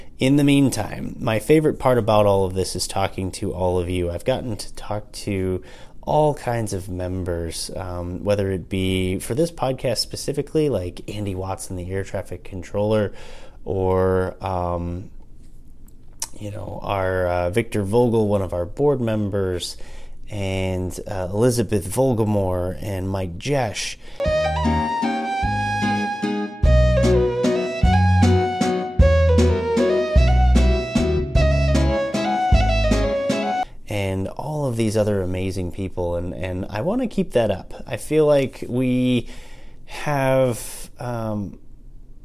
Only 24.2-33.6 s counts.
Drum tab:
HH |------|------|x-x-x-|x-x-x-|
SD |------|------|--o-o-|--o-o-|
BD |------|------|o-----|o-----|

HH |x-x-x-|x-x-x-|x-x-x-|x-x-x-|
SD |--o-o-|--o-o-|--o-o-|--o-o-|
BD |o-----|o-----|o-----|o-----|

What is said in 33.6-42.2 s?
and all of these other amazing people, and and I want to keep that up. I feel like we have. Um,